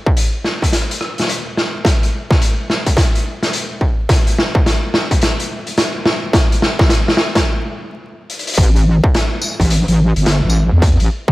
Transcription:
0.06 kick loud
0.17 closed hi-hat medium
0.44 snare soft
0.62 kick medium
0.62 cross-stick soft
0.62 closed hi-hat medium
0.73 snare medium
0.73 closed hi-hat medium
0.91 closed hi-hat medium
1.01 cross-stick medium
1.18 snare soft
1.18 closed hi-hat medium
1.22 snare soft
1.25 snare soft
1.27 snare soft
1.27 closed hi-hat medium
1.57 snare medium
1.85 kick loud
1.85 snare medium
1.85 closed hi-hat medium
2.03 closed hi-hat soft
2.31 kick loud
2.31 snare medium
2.42 closed hi-hat medium
2.70 snare medium
2.86 kick medium
2.86 closed hi-hat medium
2.97 kick loud
2.97 snare medium
2.97 closed hi-hat medium
3.15 closed hi-hat medium
3.43 snare medium
3.43 closed hi-hat medium
3.53 closed hi-hat medium
3.81 kick medium
4.09 kick loud
4.09 snare medium
4.09 closed hi-hat medium
4.27 closed hi-hat medium
4.38 snare medium
4.55 kick loud
4.66 snare medium
4.66 closed hi-hat medium
4.94 snare medium
5.11 kick medium
5.11 closed hi-hat medium
5.21 snare medium
5.21 closed hi-hat medium
5.40 closed hi-hat medium
5.67 closed hi-hat medium
5.77 snare medium
5.77 closed hi-hat medium
6.06 snare medium
6.33 kick loud
6.33 snare loud
6.33 closed hi-hat loud
6.52 closed hi-hat medium
6.62 snare medium
6.79 kick loud
6.79 snare medium
6.89 snare loud
6.89 closed hi-hat medium
7.08 snare medium
7.17 snare loud
7.35 kick medium
7.35 snare medium
7.35 closed hi-hat medium
8.30 closed hi-hat medium
8.39 closed hi-hat medium
8.47 closed hi-hat medium
8.54 closed hi-hat medium
8.58 9.01 A1 medium
8.58 kick loud
8.58 closed hi-hat medium
8.76 closed hi-hat medium
9.04 kick loud
9.14 snare loud
9.14 closed hi-hat medium
9.42 tambourine medium
9.60 9.85 A1 loud
9.60 kick medium
9.60 closed hi-hat medium
9.70 closed hi-hat loud
9.88 10.13 A1 loud
9.88 closed hi-hat medium
10.16 10.41 G1 loud
10.16 closed hi-hat medium
10.26 snare loud
10.26 closed hi-hat medium
10.44 10.69 A1 loud
10.50 tambourine medium
10.72 10.97 E2 medium
10.82 kick loud
10.82 closed hi-hat medium
11.00 11.09 A1 loud
11.00 closed hi-hat medium
11.28 kick loud

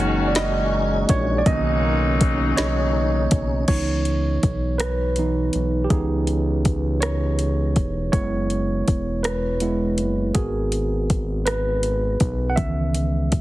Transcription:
0.00 1.06 F#1 loud
0.00 1.05 D#3 medium
0.00 0.31 E3 medium
0.00 0.32 G#3 medium
0.00 1.44 G#3 medium
0.00 0.32 A#3 soft
0.00 1.05 C#4 medium
0.00 3.64 C#4 medium
0.00 0.32 D#4 medium
0.00 1.42 D#4 medium
0.00 1.05 F#4 medium
0.00 1.44 F#4 medium
0.28 0.35 D5 medium
0.35 1.12 D#5 loud
0.35 snare loud
0.35 closed hi-hat medium
1.09 1.43 A#1 medium
1.09 1.40 C#5 loud
1.09 kick medium
1.09 closed hi-hat medium
1.38 1.46 D5 medium
1.45 2.54 B1 loud
1.45 3.28 A#2 medium
1.45 3.66 C#3 medium
1.45 2.54 D#3 medium
1.45 3.28 F#3 medium
1.45 2.54 A#3 soft
1.45 2.54 C#4 medium
1.45 3.66 D#4 medium
1.45 3.27 D#4 medium
1.45 2.56 D#5 loud
1.45 kick loud
1.45 closed hi-hat medium
2.21 kick medium
2.21 closed hi-hat medium
2.57 3.28 B1 medium
2.57 3.27 C#5 loud
2.57 3.37 D#5 medium
2.57 snare loud
2.57 closed hi-hat medium
3.31 3.65 B1 medium
3.31 kick medium
3.31 closed hi-hat medium
3.68 4.39 C#2 loud
3.68 4.18 E3 soft
3.68 4.18 B3 soft
3.68 4.18 D#4 soft
3.68 4.83 C#5 medium
3.68 kick medium
3.68 closed hi-hat medium
3.68 crash medium
4.05 closed hi-hat soft
4.43 5.50 B1 medium
4.43 kick medium
4.43 closed hi-hat soft
4.78 5.79 B4 medium
4.78 cross-stick loud
4.78 closed hi-hat medium
5.16 5.51 E3 soft
5.16 5.51 B3 soft
5.16 5.51 D#4 soft
5.16 closed hi-hat soft
5.53 5.88 B1 medium
5.53 closed hi-hat soft
5.84 5.91 G4 medium
5.90 7.78 C#2 loud
5.90 8.09 E3 soft
5.90 8.10 B3 soft
5.90 8.10 D#4 medium
5.90 6.70 G#4 medium
5.90 kick loud
5.90 closed hi-hat medium
6.27 closed hi-hat medium
6.65 kick medium
6.65 closed hi-hat soft
7.00 7.71 C#5 medium
7.00 cross-stick loud
7.00 closed hi-hat medium
7.39 closed hi-hat soft
7.76 8.10 E1 medium
7.76 kick medium
7.76 closed hi-hat soft
8.12 8.83 F#1 medium
8.12 9.20 G#3 soft
8.12 9.20 B3 soft
8.12 9.21 E4 medium
8.12 9.27 C#5 medium
8.12 kick loud
8.12 closed hi-hat medium
8.50 closed hi-hat soft
8.88 10.01 E1 medium
8.88 kick medium
8.88 closed hi-hat soft
9.23 10.38 B4 medium
9.23 cross-stick loud
9.23 closed hi-hat medium
9.60 9.95 G#3 soft
9.60 9.95 B3 soft
9.60 9.95 E4 soft
9.60 closed hi-hat soft
9.98 10.32 F#1 medium
9.98 closed hi-hat soft
10.34 12.17 G#1 loud
10.34 12.54 B3 soft
10.34 12.54 F#4 medium
10.34 11.14 G#4 medium
10.34 12.53 A#4 medium
10.34 kick medium
10.34 closed hi-hat medium
10.72 closed hi-hat medium
11.10 kick medium
11.10 closed hi-hat soft
11.46 12.53 B4 medium
11.46 cross-stick loud
11.46 closed hi-hat medium
11.83 closed hi-hat soft
12.20 12.60 B1 medium
12.20 kick medium
12.20 closed hi-hat soft
12.50 12.57 F#5 medium
12.56 13.34 C#2 medium
12.56 13.40 D#3 medium
12.56 13.40 E3 soft
12.56 13.40 B3 soft
12.56 13.40 E5 medium
12.56 kick loud
12.56 closed hi-hat medium
12.95 closed hi-hat medium
13.32 13.40 B1 medium
13.32 kick medium
13.32 closed hi-hat soft

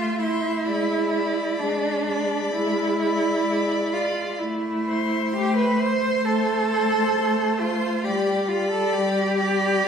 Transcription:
0.00 0.54 A3 medium
0.00 0.20 F4 loud
0.00 0.16 E5 medium
0.00 0.17 C6 medium
0.17 1.60 E4 loud
0.17 0.64 E5 medium
0.17 0.64 C6 medium
0.65 1.48 G#3 medium
0.65 1.11 D5 medium
0.65 1.11 B5 medium
1.12 2.04 D5 medium
1.12 2.04 B5 medium
1.58 2.42 G#3 medium
1.58 2.53 D4 loud
2.06 2.98 D5 medium
2.06 2.98 B5 medium
2.53 3.35 G#3 medium
2.53 3.94 E4 loud
3.00 3.91 D5 medium
3.00 3.91 B5 medium
3.46 4.28 G#3 medium
3.92 4.40 F4 medium
3.92 4.39 D5 medium
3.92 4.38 B5 medium
4.39 5.22 A3 medium
4.39 5.35 E4 medium
4.86 5.77 C5 medium
4.86 5.77 C6 medium
5.33 6.14 A3 medium
5.33 5.56 G4 loud
5.56 5.80 B4 loud
5.78 6.68 C5 medium
5.78 6.26 C5 loud
5.78 6.69 C6 medium
6.25 7.05 A3 medium
6.25 7.62 A4 loud
6.71 7.58 C5 medium
6.71 7.58 C6 medium
7.17 7.94 A3 medium
7.59 8.06 F4 medium
7.59 8.03 C5 medium
7.59 8.03 C6 medium
8.04 8.84 G3 medium
8.04 8.50 G4 medium
8.04 8.47 D5 medium
8.04 8.48 B5 medium
8.47 8.70 F4 loud
8.47 9.36 D5 medium
8.47 9.36 B5 medium
8.71 8.94 A4 medium
8.93 9.73 G3 medium
8.93 9.88 G4 loud
9.37 9.88 D5 medium
9.37 9.88 B5 medium
9.84 9.88 G3 medium

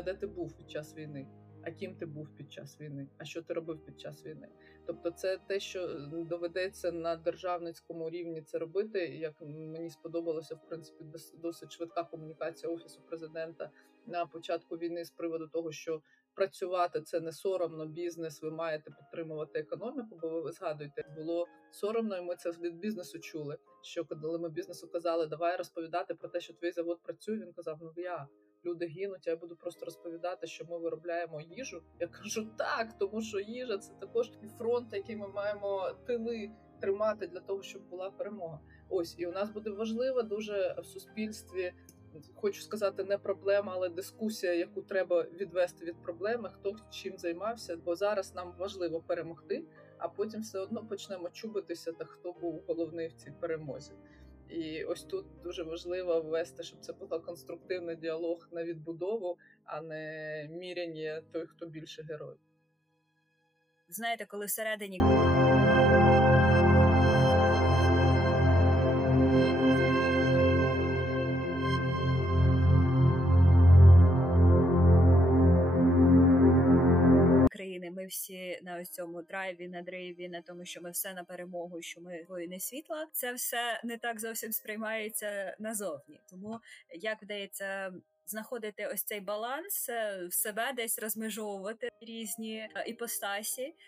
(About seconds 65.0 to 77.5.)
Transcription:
65.00 70.34 F2 medium
65.00 70.33 C3 medium
65.00 70.34 G#3 medium
65.00 70.34 F4 medium
65.00 70.35 C5 medium
65.00 70.36 C5 medium
65.00 70.35 G5 medium
70.34 77.47 F2 medium
70.34 77.47 C3 medium

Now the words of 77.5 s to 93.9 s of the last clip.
країни ми всі на ось цьому драйві, на драйві, на тому, що ми все на перемогу, що ми воїни світла, це все не так зовсім сприймається назовні. Тому як вдається знаходити ось цей баланс е, в себе, десь розмежовувати різні е, іпостасі,